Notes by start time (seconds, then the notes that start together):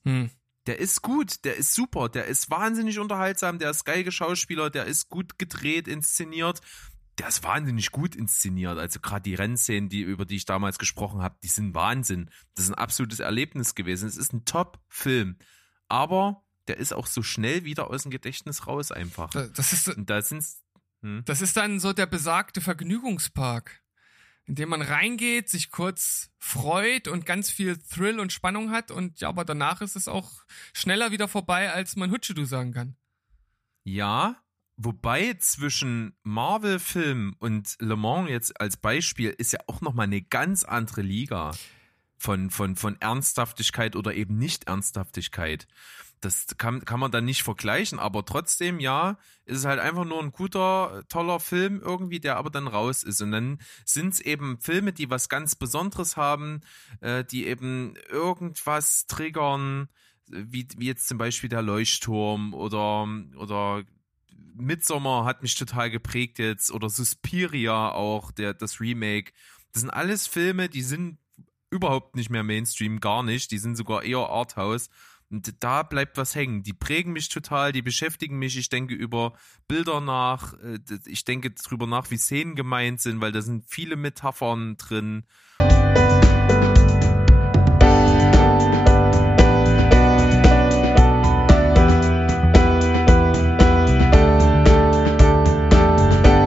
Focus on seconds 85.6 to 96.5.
Already playing: G3 A3 B3 C4 D4 G4 B4 C5 D5 G5
85.70 G1, kick, closed hi-hat
85.95 B3 B4, closed hi-hat, floor tom
86.09 F#1, closed hi-hat
86.22 G1, kick, snare, clap, closed hi-hat
86.48 G3 A3 B3 B4, closed hi-hat
86.76 G1, kick, closed hi-hat
86.88 closed hi-hat
87.02 closed hi-hat, floor tom
87.28 kick, high tom
87.54 F#1, mid tom
87.67 floor tom
87.81 G1 G2 B3 D4 G4 A4, kick, crash
88.07 closed hi-hat, floor tom
88.20 G1, closed hi-hat
88.33 A#3 D4 G4 A4, kick, snare, clap, closed hi-hat
88.39 B3
88.60 closed hi-hat
88.86 G1 B3 D4 G4 B4, kick, closed hi-hat
89.13 closed hi-hat, floor tom
89.38 A1 B3 D4 G4 B4, kick, snare, clap, closed hi-hat
89.66 A1, closed hi-hat
89.79 floor tom
89.91 B1 B2 B3 D4 F#4 B4, kick, closed hi-hat
90.18 closed hi-hat, floor tom
90.31 B1, closed hi-hat
90.44 B3 C#4 F#4 B4, kick, snare, clap, closed hi-hat
90.51 D4
90.71 closed hi-hat
90.95 B1 B3 D4 F#4 A4, kick, closed hi-hat
91.23 B5, closed hi-hat, floor tom
91.49 D2 B3 D4 F#4 D5 E5, kick, snare, clap, closed hi-hat
91.75 E2 E3 B3 E4 G4 B4, kick, closed hi-hat
91.89 closed hi-hat, floor tom
92.02 closed hi-hat
92.29 closed hi-hat, floor tom
92.43 E2
92.54 B3 E4 G4 B4, kick, snare, clap, closed hi-hat
92.81 closed hi-hat
93.07 E2 B3 E4 G4 B4, kick, closed hi-hat
93.34 closed hi-hat, floor tom
93.59 E2 B3 E4 G4 B4, kick, snare, clap, closed hi-hat
93.87 C2, closed hi-hat
94.00 floor tom
94.12 D2 D3 A3 D4 G4 A4, kick, closed hi-hat
94.40 closed hi-hat, floor tom
94.53 D2
94.65 A3 D4 G4 A4, kick, snare, clap, closed hi-hat
94.93 closed hi-hat
95.19 D2 A3 D4 G4 A4, kick, closed hi-hat
95.46 closed hi-hat, floor tom
95.71 E2 A3 D4 G4 A4, kick, snare, clap, closed hi-hat
95.98 F#1, closed hi-hat, floor tom
96.11 closed hi-hat, floor tom
96.24 G1 G2 B3 D4 G4 A4, kick, closed hi-hat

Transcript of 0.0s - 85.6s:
Hm. Der ist gut, der ist super, der ist wahnsinnig unterhaltsam, der ist geil Schauspieler, der ist gut gedreht, inszeniert. Der ist wahnsinnig gut inszeniert. Also gerade die Rennszenen, die über die ich damals gesprochen habe, die sind Wahnsinn. Das ist ein absolutes Erlebnis gewesen. Es ist ein Top-Film, aber der ist auch so schnell wieder aus dem Gedächtnis raus einfach. Da- Das ist, Und da sind's hm? das ist dann so der besagte Vergnügungspark, in dem man reingeht, sich kurz freut und ganz viel Thrill und Spannung hat und ja, aber danach ist es auch schneller wieder vorbei, als man Hutschedu sagen kann. Ja, wobei zwischen Marvel-Film und Le Mans jetzt als Beispiel ist ja auch noch mal eine ganz andere Liga von von von Ernsthaftigkeit oder eben nicht Ernsthaftigkeit. Das kann kann man dann nicht vergleichen, aber trotzdem ja, ist es halt einfach nur ein guter toller Film irgendwie, der aber dann raus ist und dann sind es eben Filme, die was ganz Besonderes haben, äh, die eben irgendwas triggern, wie, wie jetzt zum Beispiel der Leuchtturm oder, oder Midsommar hat mich total geprägt jetzt oder Suspiria auch, der, das Remake. Das sind alles Filme, die sind überhaupt nicht mehr Mainstream, gar nicht. Die sind sogar eher Arthouse. Und da bleibt was hängen. Die prägen mich total, die beschäftigen mich. Ich denke über Bilder nach. äh, Ich denke drüber nach, wie Szenen gemeint sind, weil da sind viele Metaphern drin